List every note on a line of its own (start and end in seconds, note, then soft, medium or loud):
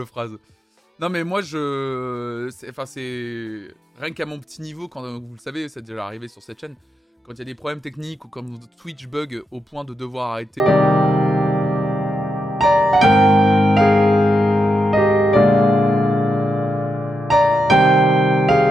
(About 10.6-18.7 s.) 10.60 10.67 C3 soft
10.60 10.68 D#3 soft
10.60 10.69 G4 medium
10.60 13.04 G#4 medium
10.60 13.03 D#5 medium
10.60 13.04 F5 medium
10.66 11.19 C3 medium
10.66 11.20 D#3 medium
10.66 11.20 G3 medium
10.66 11.52 G4 medium
10.66 11.51 D5 medium
12.61 12.93 D5 medium
12.61 12.94 A#5 loud
12.93 13.01 F#5 medium
13.01 14.14 G#2 medium
13.01 14.15 D#3 medium
13.01 14.15 C4 medium
13.01 13.76 A#4 loud
13.01 13.81 G5 loud
13.77 14.91 F5 loud
13.81 14.93 G#4 medium
14.93 15.34 D#5 medium
14.97 15.33 G4 medium
15.33 17.66 A#2 medium
15.33 17.66 D3 medium
15.33 17.67 G#3 medium
15.33 16.19 F4 medium
15.33 16.17 D5 medium
17.30 17.68 D5 medium
17.30 17.71 A#5 loud
17.70 18.22 C3 medium
17.70 18.23 D#3 medium
17.70 18.23 G3 medium
17.70 18.45 C5 medium
17.70 18.51 G5 loud
18.49 18.71 G#4 medium
18.49 18.71 F5 loud